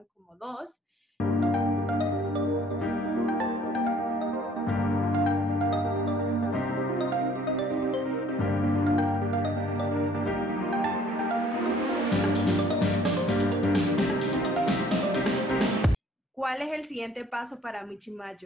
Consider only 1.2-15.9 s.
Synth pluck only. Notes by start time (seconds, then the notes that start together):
1.42 F5
1.54 G5
1.89 F5
2.01 D#5
2.35 D5
3.28 G5
3.40 A5
3.75 G5
3.87 F5
4.21 D#5
5.15 F5
5.26 G5
5.61 F5
5.73 D#5
6.07 D5
7.01 D#5
7.12 F5
7.47 D#5
7.59 D5
7.94 C5
8.87 F5
8.98 G5
9.33 F5
9.45 D#5
9.80 D5
10.73 G5
10.84 A5
11.19 G5
11.31 F5
11.66 D#5
12.59 D5
12.70 D#5
13.05 D5
13.17 C5
13.52 A#4
14.45 D#5
14.56 F5
14.91 D#5
15.03 D5
15.38 C5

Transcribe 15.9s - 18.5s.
¿cuál es el siguiente paso para Michimachi?